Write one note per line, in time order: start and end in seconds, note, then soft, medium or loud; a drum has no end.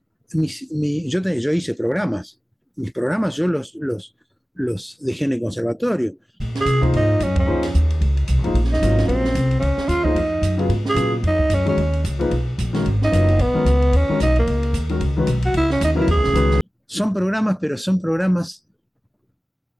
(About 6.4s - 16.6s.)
6.40 6.65 A#2 medium
6.55 snare soft
6.55 ride soft
6.61 6.83 G#4 medium
6.65 6.92 C3 medium
6.65 hi-hat pedal medium
6.65 ride medium
6.81 7.18 F3 medium
6.81 7.18 A#3 medium
6.81 7.18 D#4 medium
6.81 7.18 G#4 medium
6.81 7.18 C5 medium
6.81 kick medium
6.81 ride soft
6.93 7.20 G#2 medium
6.93 7.25 D#4 medium
6.93 ride medium
7.20 7.46 F#2 medium
7.20 7.38 C#4 medium
7.20 hi-hat pedal medium
7.20 ride medium
7.36 7.73 C#4 medium
7.36 kick medium
7.36 ride medium
7.46 7.74 F2 medium
7.46 7.61 F3 medium
7.46 7.61 A#3 soft
7.46 7.61 D#4 soft
7.46 7.62 G#4 medium
7.46 7.62 C5 medium
7.63 snare soft
7.63 ride medium
7.74 8.00 D#2 medium
7.74 hi-hat pedal soft
7.90 ride soft
8.01 8.27 C#2 medium
8.01 ride soft
8.17 ride soft
8.28 8.38 C2 medium
8.28 hi-hat pedal soft
8.28 ride medium
8.38 8.46 A#1 soft
8.44 8.53 G#1 medium
8.44 8.54 F3 medium
8.44 8.54 A#3 medium
8.44 8.54 D#4 medium
8.44 8.55 G#4 soft
8.44 8.55 C5 medium
8.44 ride soft
8.54 8.81 A#1 medium
8.54 ride soft
8.64 snare soft
8.73 9.07 D#4 medium
8.73 snare soft
8.82 9.08 G#1 medium
8.82 9.22 C3 soft
8.82 9.21 F#3 soft
8.82 9.22 F4 soft
8.82 9.22 A#4 soft
8.82 9.22 C#5 medium
8.82 hi-hat pedal medium
8.82 ride medium
8.98 snare soft
8.98 ride soft
9.08 9.34 A#1 medium
9.08 9.58 C4 medium
9.08 ride soft
9.24 snare soft
9.35 9.61 C2 medium
9.35 hi-hat pedal soft
9.35 ride medium
9.51 ride soft
9.60 9.77 C#2 medium
9.60 9.90 C#4 medium
9.60 ride medium
9.78 muted upright bass stroke soft
9.78 snare soft
9.88 10.13 D#2 medium
9.88 10.05 F4 medium
9.88 hi-hat pedal medium
9.88 ride medium
10.04 10.15 F3 medium
10.04 10.15 A#3 medium
10.04 10.58 D#4 medium
10.04 10.15 D#4 medium
10.04 10.15 G#4 medium
10.04 10.15 C5 medium
10.04 kick medium
10.14 10.41 F2 medium
10.14 ride medium
10.42 10.68 F#2 medium
10.42 hi-hat pedal soft
10.42 ride medium
10.57 10.68 C#3 medium
10.57 10.69 F#3 medium
10.57 10.69 B3 medium
10.57 10.69 F4 medium
10.57 10.69 G#4 medium
10.57 ride soft
10.69 10.94 G#2 medium
10.69 ride medium
10.85 snare soft
10.90 11.13 G#4 medium
10.94 11.22 A#2 medium
10.94 11.11 C#3 medium
10.94 11.10 F#3 medium
10.94 11.11 B3 soft
10.94 11.11 F4 medium
10.94 11.11 G#4 medium
10.94 hi-hat pedal medium
10.94 ride medium
11.23 11.49 F2 medium
11.23 ride medium
11.27 11.56 D#4 medium
11.39 kick soft
11.50 11.76 F#2 medium
11.50 hi-hat pedal medium
11.50 ride medium
11.54 11.68 C#4 medium
11.65 11.76 D#3 medium
11.65 11.76 G#3 medium
11.65 11.76 C#4 medium
11.65 12.03 C#4 medium
11.65 11.77 F#4 medium
11.65 11.76 G#4 medium
11.65 ride soft
11.77 12.03 D#2 medium
11.77 ride soft
11.93 ride soft
12.04 12.30 C#2 medium
12.04 hi-hat pedal medium
12.04 ride medium
12.19 12.30 F3 medium
12.19 12.30 A#3 medium
12.19 12.30 D#4 medium
12.19 12.30 G#4 medium
12.19 12.31 B4 medium
12.19 ride soft
12.31 12.57 B1 medium
12.31 ride medium
12.58 12.84 A#1 medium
12.58 hi-hat pedal soft
12.58 ride medium
12.73 12.84 D#3 medium
12.73 12.84 G#3 medium
12.73 12.84 C#4 medium
12.73 12.84 F#4 medium
12.73 12.85 A#4 medium
12.73 snare soft
12.73 ride soft
12.86 13.12 G#1 medium
12.86 ride soft
13.02 13.43 D#4 medium
13.02 snare soft
13.11 13.38 F#1 medium
13.11 13.26 F#3 medium
13.11 13.26 B3 soft
13.11 13.26 F4 soft
13.11 13.26 A#4 soft
13.11 13.26 C#5 medium
13.11 hi-hat pedal medium
13.11 ride medium
13.28 ride soft
13.39 13.54 A#1 medium
13.39 13.98 B3 medium
13.39 ride medium
13.54 13.64 D#3 medium
13.54 13.64 G#3 soft
13.54 13.65 C#4 medium
13.54 13.65 F#4 soft
13.54 13.65 A#4 medium
13.54 muted upright bass stroke soft
13.64 13.91 C#2 medium
13.64 hi-hat pedal soft
13.64 ride medium
13.82 ride soft
13.92 14.07 D#2 medium
13.92 14.21 C#4 medium
13.92 ride medium
14.09 14.19 D#3 medium
14.09 14.19 G#3 medium
14.09 14.19 C#4 medium
14.09 14.20 F#4 medium
14.09 14.20 A#4 medium
14.09 muted upright bass stroke soft
14.20 14.46 B1 medium
14.20 14.36 D#4 medium
14.20 hi-hat pedal medium
14.20 ride medium
14.36 14.87 A#3 medium
14.36 ride soft
14.47 14.72 C#2 medium
14.47 ride medium
14.63 ride soft
14.73 14.99 D#2 medium
14.73 hi-hat pedal medium
14.73 ride medium
14.89 14.99 D#3 medium
14.89 15.00 G#3 soft
14.89 15.00 C#4 soft
14.89 15.00 F#4 soft
14.89 15.00 A#4 medium
14.89 ride soft
15.00 15.26 C#2 medium
15.00 ride medium
15.17 15.26 D#3 medium
15.17 15.26 G#3 medium
15.17 15.27 C#4 medium
15.17 15.27 F#4 medium
15.17 15.27 B4 medium
15.27 15.53 B1 medium
15.27 hi-hat pedal medium
15.27 ride medium
15.42 15.55 F#4 medium
15.42 ride soft
15.54 15.80 C#2 medium
15.54 15.70 E4 medium
15.54 ride medium
15.70 15.81 C#4 medium
15.70 snare soft
15.81 16.07 D#2 medium
15.81 15.91 D#4 medium
15.81 hi-hat pedal medium
15.81 ride medium
15.95 16.06 C#3 medium
15.95 16.06 F#3 medium
15.95 16.06 B3 medium
15.95 16.06 E4 medium
15.95 16.07 A#4 medium
16.01 16.09 E4 medium
16.07 16.16 E2 medium
16.07 ride medium
16.11 16.61 G#4 loud
16.16 16.25 C#2 medium
16.24 16.33 B1 medium
16.24 snare soft
16.33 16.60 C#2 medium
16.33 16.61 D#3 medium
16.33 16.61 G#3 medium
16.33 16.61 C#4 medium
16.33 16.61 F#4 medium
16.33 16.61 B4 medium
16.33 hi-hat pedal medium
16.33 ride medium
16.51 snare soft